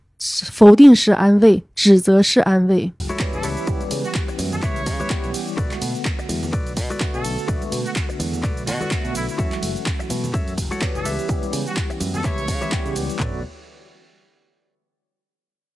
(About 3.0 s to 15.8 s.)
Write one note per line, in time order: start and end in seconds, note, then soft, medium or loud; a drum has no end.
3.00 3.17 E3 medium
3.00 3.17 F#3 medium
3.00 3.18 A3 medium
3.00 3.18 C#4 medium
3.00 3.18 F#4 loud
3.09 3.38 E4 loud
3.09 3.38 F#4 medium
3.09 3.39 A4 medium
3.09 3.39 C#5 loud
3.09 closed hi-hat soft
3.09 tambourine soft
3.09 high conga loud
3.09 shaker soft
3.19 3.65 E3 medium
3.19 3.65 G3 medium
3.19 3.65 B3 medium
3.19 3.65 C#4 medium
3.19 3.65 G4 loud
3.19 kick loud
3.19 clap loud
3.19 closed hi-hat medium
3.19 tambourine medium
3.19 shaker soft
3.33 3.42 F#1 medium
3.33 3.49 A4 medium
3.33 closed hi-hat soft
3.33 shaker soft
3.43 3.55 C#2 medium
3.43 3.83 E4 medium
3.43 3.83 G4 medium
3.43 3.83 B4 medium
3.43 3.83 C#5 loud
3.43 open hi-hat loud
3.43 ride medium
3.43 tambourine medium
3.43 shaker medium
3.57 closed hi-hat soft
3.57 tambourine soft
3.57 shaker soft
3.67 3.79 C#2 medium
3.67 5.08 E3 medium
3.67 5.08 G3 medium
3.67 5.08 B3 medium
3.67 5.08 C#4 medium
3.67 5.09 G4 medium
3.67 kick loud
3.67 closed hi-hat medium
3.67 tambourine medium
3.67 shaker soft
3.80 muted fingered electric bass stroke soft
3.80 closed hi-hat soft
3.80 high conga loud
3.80 shaker soft
3.91 4.02 C#3 medium
3.91 muted clean electric guitar stroke soft
3.91 open hi-hat loud
3.91 ride medium
3.91 tambourine medium
3.91 shaker medium
4.04 4.11 F#4 medium
4.04 closed hi-hat soft
4.04 tambourine soft
4.04 shaker soft
4.15 4.23 F#4 medium
4.15 kick loud
4.15 clap loud
4.15 closed hi-hat medium
4.15 shaker soft
4.28 muted clean electric guitar stroke loud
4.28 closed hi-hat soft
4.28 shaker soft
4.38 4.59 F#2 medium
4.38 muted clean electric guitar stroke soft
4.38 open hi-hat loud
4.38 ride medium
4.38 tambourine loud
4.38 high conga medium
4.38 shaker medium
4.52 4.60 A4 medium
4.52 closed hi-hat soft
4.52 tambourine soft
4.52 low conga medium
4.52 shaker soft
4.62 4.88 C#2 medium
4.62 4.81 E4 medium
4.62 4.81 G4 medium
4.62 4.81 B4 medium
4.62 5.30 C#5 medium
4.62 4.82 E5 loud
4.62 kick loud
4.62 clap soft
4.62 closed hi-hat medium
4.62 tambourine soft
4.62 shaker soft
4.76 closed hi-hat soft
4.76 tambourine soft
4.76 shaker soft
4.86 4.98 C#3 medium
4.86 kick medium
4.86 open hi-hat loud
4.86 ride medium
4.86 tambourine medium
4.86 low conga medium
4.86 shaker medium
5.00 5.29 E4 medium
5.00 5.29 G4 medium
5.00 5.29 B4 medium
5.00 5.29 C#5 loud
5.00 closed hi-hat soft
5.00 tambourine soft
5.00 high conga medium
5.00 low conga medium
5.00 shaker soft
5.10 5.55 E3 medium
5.10 5.55 G3 medium
5.10 5.55 B3 medium
5.10 5.55 C#4 medium
5.10 5.56 G4 loud
5.10 muted fingered electric bass stroke soft
5.10 kick loud
5.10 clap loud
5.10 closed hi-hat medium
5.10 shaker soft
5.24 5.32 B1 medium
5.24 closed hi-hat soft
5.24 shaker soft
5.34 open hi-hat loud
5.34 ride medium
5.34 tambourine medium
5.34 shaker medium
5.47 closed hi-hat soft
5.47 tambourine soft
5.47 shaker soft
5.57 5.69 B1 loud
5.57 6.98 D3 medium
5.57 6.98 A3 medium
5.57 6.99 B3 medium
5.57 5.71 F#4 loud
5.57 6.99 F#4 medium
5.57 5.71 A4 loud
5.57 5.71 B4 loud
5.57 5.71 D5 loud
5.57 kick loud
5.57 closed hi-hat medium
5.57 tambourine medium
5.57 shaker soft
5.71 muted fingered electric bass stroke soft
5.71 clap soft
5.71 closed hi-hat soft
5.71 high conga medium
5.71 shaker soft
5.81 5.93 B2 medium
5.81 muted clean electric guitar stroke soft
5.81 open hi-hat loud
5.81 ride medium
5.81 tambourine medium
5.81 shaker medium
5.95 closed hi-hat soft
5.95 tambourine soft
5.95 shaker soft
6.05 kick loud
6.05 clap loud
6.05 closed hi-hat medium
6.05 shaker soft
6.19 muted clean electric guitar stroke medium
6.19 closed hi-hat soft
6.19 shaker soft
6.29 6.49 E2 loud
6.29 muted clean electric guitar stroke soft
6.29 open hi-hat loud
6.29 ride medium
6.29 tambourine medium
6.29 high conga medium
6.29 shaker medium
6.42 closed hi-hat soft
6.42 tambourine soft
6.42 low conga medium
6.42 shaker soft
6.53 6.78 B1 medium
6.53 6.72 F#4 medium
6.53 6.72 A4 medium
6.53 6.72 B4 medium
6.53 6.72 D5 loud
6.53 kick loud
6.53 closed hi-hat medium
6.53 tambourine medium
6.53 shaker soft
6.66 closed hi-hat soft
6.66 tambourine soft
6.66 shaker soft
6.77 6.88 B2 loud
6.77 kick medium
6.77 open hi-hat loud
6.77 ride medium
6.77 tambourine loud
6.77 shaker medium
6.90 7.19 F#4 medium
6.90 7.19 A4 medium
6.90 7.19 B4 medium
6.90 7.20 D5 loud
6.90 closed hi-hat soft
6.90 tambourine soft
6.90 high conga medium
6.90 shaker soft
7.00 7.46 D3 medium
7.00 7.46 A3 medium
7.00 7.46 B3 medium
7.00 7.46 F#4 loud
7.00 kick loud
7.00 clap loud
7.00 closed hi-hat medium
7.00 shaker soft
7.14 7.23 B2 loud
7.14 7.48 A4 loud
7.14 closed hi-hat soft
7.14 shaker soft
7.24 7.36 B1 medium
7.24 open hi-hat medium
7.24 ride medium
7.24 tambourine medium
7.24 shaker medium
7.38 closed hi-hat soft
7.38 tambourine soft
7.38 shaker soft
7.47 7.60 B1 loud
7.47 8.89 D3 medium
7.47 8.89 A3 medium
7.47 8.89 B3 medium
7.47 7.62 F#4 loud
7.47 8.89 F#4 loud
7.47 7.62 A4 loud
7.47 7.62 B4 loud
7.47 7.62 D5 loud
7.47 kick loud
7.47 closed hi-hat medium
7.47 tambourine medium
7.47 shaker soft
7.62 muted fingered electric bass stroke soft
7.62 closed hi-hat soft
7.62 high conga medium
7.62 shaker soft
7.72 7.83 B2 medium
7.72 muted clean electric guitar stroke soft
7.72 open hi-hat loud
7.72 ride medium
7.72 tambourine medium
7.72 shaker medium
7.86 7.92 F#4 medium
7.86 closed hi-hat soft
7.86 tambourine soft
7.86 shaker soft
7.96 8.05 F#4 medium
7.96 kick loud
7.96 clap loud
7.96 closed hi-hat medium
7.96 shaker soft
8.09 muted clean electric guitar stroke medium
8.09 closed hi-hat soft
8.09 shaker soft
8.19 8.40 E2 loud
8.19 muted clean electric guitar stroke soft
8.19 open hi-hat loud
8.19 ride medium
8.19 tambourine medium
8.19 high conga medium
8.19 shaker medium
8.33 closed hi-hat soft
8.33 tambourine soft
8.33 low conga medium
8.33 shaker soft
8.43 8.69 B1 medium
8.43 8.62 F#4 medium
8.43 8.62 A4 medium
8.43 8.62 B4 medium
8.43 8.62 D5 loud
8.43 kick loud
8.43 clap soft
8.43 closed hi-hat medium
8.43 tambourine soft
8.43 shaker soft
8.57 closed hi-hat soft
8.57 tambourine soft
8.57 shaker soft
8.67 8.78 B2 medium
8.67 9.13 F#4 loud
8.67 open hi-hat loud
8.67 ride medium
8.67 tambourine medium
8.67 low conga medium
8.67 shaker medium
8.80 9.10 F#4 loud
8.80 9.10 A4 medium
8.80 9.10 B4 medium
8.80 9.10 D5 loud
8.80 closed hi-hat soft
8.80 tambourine soft
8.80 high conga medium
8.80 low conga medium
8.80 shaker soft
8.91 9.36 D3 medium
8.91 9.36 A3 medium
8.91 9.36 B3 medium
8.91 9.36 F#4 loud
8.91 muted fingered electric bass stroke soft
8.91 kick loud
8.91 clap loud
8.91 closed hi-hat medium
8.91 tambourine medium
8.91 shaker soft
9.04 9.13 B2 medium
9.04 closed hi-hat soft
9.04 shaker soft
9.15 9.26 B1 medium
9.15 9.24 E4 loud
9.15 open hi-hat medium
9.15 ride medium
9.15 tambourine medium
9.15 shaker medium
9.27 9.35 E4 medium
9.27 closed hi-hat soft
9.27 tambourine soft
9.27 shaker soft
9.38 9.50 F#2 loud
9.38 10.79 E3 medium
9.38 10.79 F#3 medium
9.38 10.80 A3 medium
9.38 10.80 C#4 medium
9.38 9.52 F#4 loud
9.38 10.80 F#4 loud
9.38 9.52 A4 loud
9.38 9.52 C#5 loud
9.38 9.52 E5 loud
9.38 kick loud
9.38 closed hi-hat medium
9.38 tambourine medium
9.38 shaker soft
9.52 muted fingered electric bass stroke soft
9.52 clap soft
9.52 closed hi-hat soft
9.52 high conga medium
9.52 shaker soft
9.62 9.74 F#1 medium
9.62 muted clean electric guitar stroke soft
9.62 open hi-hat loud
9.62 ride medium
9.62 tambourine medium
9.62 shaker medium
9.76 closed hi-hat soft
9.76 tambourine soft
9.76 shaker soft
9.86 kick loud
9.86 clap loud
9.86 closed hi-hat medium
9.86 shaker soft
9.99 muted clean electric guitar stroke medium
9.99 closed hi-hat soft
9.99 shaker soft
10.10 10.31 B2 loud
10.10 muted clean electric guitar stroke soft
10.10 open hi-hat medium
10.10 ride medium
10.10 tambourine loud
10.10 high conga medium
10.10 shaker medium
10.24 closed hi-hat soft
10.24 tambourine soft
10.24 low conga medium
10.24 shaker soft
10.34 10.59 F#2 medium
10.34 10.52 F#4 medium
10.34 10.53 A4 medium
10.34 10.53 C#5 medium
10.34 10.53 E5 loud
10.34 kick loud
10.34 closed hi-hat medium
10.34 tambourine soft
10.34 shaker soft
10.47 closed hi-hat soft
10.47 tambourine soft
10.47 shaker soft
10.58 10.69 F#1 loud
10.58 kick medium
10.58 open hi-hat loud
10.58 ride medium
10.58 tambourine loud
10.58 shaker medium
10.71 11.00 F#4 medium
10.71 11.00 A4 medium
10.71 11.00 C#5 medium
10.71 11.00 F#5 loud
10.71 closed hi-hat soft
10.71 tambourine soft
10.71 high conga medium
10.71 shaker soft
10.81 11.27 E3 medium
10.81 11.27 G3 medium
10.81 11.27 B3 medium
10.81 11.27 C#4 medium
10.81 11.27 G4 loud
10.81 kick loud
10.81 clap loud
10.81 closed hi-hat medium
10.81 shaker soft
10.95 11.03 F#1 medium
10.95 11.11 A4 loud
10.95 closed hi-hat soft
10.95 shaker soft
11.05 11.16 C#2 medium
11.05 11.45 G4 loud
11.05 11.45 B4 medium
11.05 11.45 C#5 medium
11.05 11.45 E5 loud
11.05 open hi-hat medium
11.05 ride medium
11.05 tambourine loud
11.05 shaker medium
11.18 closed hi-hat soft
11.18 tambourine soft
11.18 shaker soft
11.28 11.40 C#2 loud
11.28 12.70 E3 medium
11.28 12.70 G3 medium
11.28 12.70 B3 medium
11.28 12.70 C#4 medium
11.28 12.70 G4 loud
11.28 kick loud
11.28 closed hi-hat medium
11.28 tambourine medium
11.28 shaker soft
11.42 closed hi-hat soft
11.42 tambourine soft
11.42 high conga loud
11.42 shaker soft
11.53 11.64 C#3 medium
11.53 muted clean electric guitar stroke soft
11.53 open hi-hat loud
11.53 ride medium
11.53 tambourine loud
11.53 shaker medium
11.66 11.73 F#4 medium
11.66 closed hi-hat soft
11.66 tambourine soft
11.66 shaker soft
11.77 11.86 F#4 medium
11.77 kick loud
11.77 clap loud
11.77 closed hi-hat medium
11.77 shaker soft
11.90 muted clean electric guitar stroke medium
11.90 closed hi-hat soft
11.90 tambourine soft
11.90 shaker soft
12.00 12.21 F#2 loud
12.00 muted clean electric guitar stroke soft
12.00 open hi-hat medium
12.00 ride medium
12.00 tambourine loud
12.00 high conga medium
12.00 shaker medium
12.14 12.22 A4 loud
12.14 closed hi-hat soft
12.14 tambourine soft
12.14 low conga medium
12.14 shaker soft
12.24 12.50 C#2 medium
12.24 12.43 G4 medium
12.24 12.43 B4 medium
12.24 12.43 C#5 medium
12.24 12.92 C#5 loud
12.24 12.43 E5 loud
12.24 kick loud
12.24 clap soft
12.24 closed hi-hat medium
12.24 tambourine soft
12.24 shaker soft
12.38 closed hi-hat soft
12.38 tambourine soft
12.38 shaker soft
12.48 12.59 C#3 loud
12.48 kick medium
12.48 open hi-hat loud
12.48 ride medium
12.48 tambourine loud
12.48 low conga medium
12.48 shaker medium
12.61 12.90 G4 medium
12.61 12.91 B4 medium
12.61 12.91 C#5 medium
12.61 12.91 E5 loud
12.61 closed hi-hat soft
12.61 tambourine soft
12.61 high conga loud
12.61 low conga loud
12.61 shaker soft
12.72 13.17 E3 medium
12.72 13.17 G3 medium
12.72 13.17 B3 medium
12.72 13.17 C#4 medium
12.72 13.17 G4 loud
12.72 muted fingered electric bass stroke soft
12.72 kick loud
12.72 clap loud
12.72 closed hi-hat medium
12.72 shaker soft
12.85 12.94 C#3 medium
12.85 closed hi-hat soft
12.85 tambourine soft
12.85 shaker soft
12.95 13.07 C#2 medium
12.95 open hi-hat medium
12.95 ride medium
12.95 tambourine loud
12.95 shaker medium
13.09 closed hi-hat soft
13.09 tambourine soft
13.09 shaker soft
13.19 13.42 B1 medium
13.19 13.37 D3 medium
13.19 13.38 A3 medium
13.19 13.42 A4 medium
13.19 13.42 B4 medium
13.19 13.42 D5 medium
13.19 kick loud
13.19 clap medium
13.19 floor tom loud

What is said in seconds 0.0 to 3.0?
否定式安慰，指责式安慰。